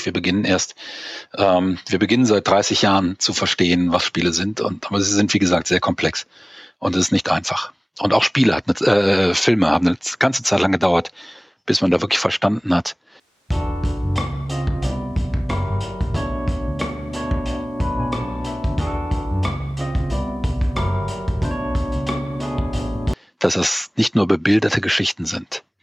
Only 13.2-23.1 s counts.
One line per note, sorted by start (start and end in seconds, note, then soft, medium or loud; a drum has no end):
13.50 13.79 E1 medium
13.50 14.17 E3 medium
13.50 14.17 D4 medium
13.50 14.18 F#4 medium
13.50 14.18 A4 medium
13.50 kick medium
13.50 closed hi-hat medium
13.84 kick medium
13.84 closed hi-hat medium
14.03 14.15 F#1 medium
14.16 14.74 C#2 medium
14.16 cross-stick medium
14.16 closed hi-hat medium
14.49 14.82 C#3 medium
14.49 14.83 C4 medium
14.49 14.83 F4 medium
14.49 14.83 D#5 medium
14.49 closed hi-hat medium
14.67 kick medium
14.82 15.11 C2 medium
14.82 15.38 C3 medium
14.82 15.38 B3 medium
14.82 14.91 D#4 medium
14.82 15.39 D5 medium
14.82 closed hi-hat medium
14.90 15.42 E4 medium
15.16 15.44 B1 medium
15.16 kick medium
15.16 closed hi-hat soft
15.34 kick medium
15.49 15.65 F#1 medium
15.49 16.04 F#3 medium
15.49 16.05 E4 medium
15.49 16.05 G4 medium
15.49 16.05 A#4 medium
15.49 cross-stick medium
15.49 closed hi-hat medium
15.68 15.80 G1 medium
15.81 closed hi-hat medium
16.01 16.15 A#1 medium
16.01 kick medium
16.01 closed hi-hat soft
16.14 16.43 B1 medium
16.14 16.97 B2 medium
16.14 16.97 A3 medium
16.14 16.97 D4 medium
16.14 16.98 C#5 loud
16.14 kick medium
16.14 closed hi-hat medium
16.48 kick medium
16.48 closed hi-hat medium
16.68 17.62 D2 medium
16.79 cross-stick loud
16.79 closed hi-hat medium
17.13 17.69 B2 medium
17.13 17.69 A3 medium
17.13 17.70 D4 medium
17.13 17.70 C#5 medium
17.13 closed hi-hat medium
17.31 kick medium
17.46 closed hi-hat medium
17.80 17.96 B1 medium
17.80 18.62 B2 medium
17.80 18.62 A3 medium
17.80 18.63 D4 medium
17.80 18.63 B4 medium
17.80 17.98 B5 medium
17.80 kick medium
17.80 closed hi-hat medium
18.00 18.15 B2 medium
18.00 18.12 G#5 medium
18.12 18.41 B1 medium
18.12 18.44 A5 medium
18.12 cross-stick medium
18.12 closed hi-hat medium
18.44 18.77 E5 medium
18.44 closed hi-hat medium
18.64 18.79 D2 medium
18.64 kick medium
18.64 closed hi-hat soft
18.78 19.07 E2 medium
18.78 19.44 E3 loud
18.78 19.45 D4 medium
18.78 19.45 F#4 medium
18.78 18.87 G#4 medium
18.78 kick medium
18.78 closed hi-hat medium
18.87 19.49 A4 loud
19.11 kick medium
19.11 closed hi-hat medium
19.31 19.43 F#2 medium
19.43 20.02 C#2 medium
19.43 cross-stick medium
19.43 closed hi-hat medium
19.77 20.11 C#3 medium
19.77 20.11 C4 medium
19.77 20.11 F4 medium
19.77 20.12 D#5 medium
19.77 closed hi-hat medium
19.95 kick medium
19.95 closed hi-hat soft
20.10 20.44 C2 medium
20.10 20.65 C3 medium
20.10 20.66 B3 medium
20.10 20.66 E4 medium
20.10 20.67 D5 medium
20.10 closed hi-hat medium
20.44 20.72 B1 medium
20.44 kick medium
20.44 closed hi-hat medium
20.61 kick medium
20.61 closed hi-hat soft
20.75 20.96 F#1 medium
20.75 21.31 F#3 medium
20.75 21.32 E4 medium
20.75 21.32 G4 medium
20.75 21.32 A#4 medium
20.75 cross-stick medium
20.75 closed hi-hat medium
20.96 21.08 G1 medium
21.08 closed hi-hat medium
21.28 21.40 A#1 medium
21.28 kick medium
21.28 closed hi-hat soft
21.42 21.70 B1 medium
21.42 22.24 B2 loud
21.42 22.25 A3 medium
21.42 22.25 D4 medium
21.42 21.50 C5 medium
21.42 kick medium
21.42 closed hi-hat medium
21.51 22.29 C#5 loud
21.75 kick medium
21.75 closed hi-hat medium
21.92 22.70 C#2 medium
21.92 closed hi-hat soft
22.07 cross-stick loud
22.07 closed hi-hat medium
22.40 22.96 B2 medium
22.40 22.96 A3 medium
22.40 22.97 D4 medium
22.40 22.97 G#4 medium
22.40 closed hi-hat medium
22.58 kick medium
22.73 22.90 A1 medium
22.73 closed hi-hat medium
22.94 23.06 A2 medium
23.07 23.14 B2 medium
23.07 23.14 A3 medium
23.07 23.14 D4 medium
23.07 23.14 F#4 medium
23.07 kick medium
23.07 closed hi-hat medium